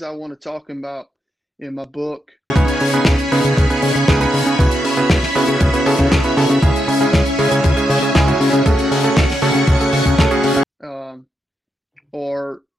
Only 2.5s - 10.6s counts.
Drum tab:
HH |xxoxxxoxxxoxxxox|xxoxxooxxxoxxxox|xxoxxxoxxxoxxxox|xxoxxooxxxoxxxox|
SD |----o-------o---|----oo------o---|----o-------o---|----oo------o---|
BD |o---o---o---o---|o---o---o--oo---|o---o---o---o---|o---o---o--oo---|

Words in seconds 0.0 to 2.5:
I want to talk about in my book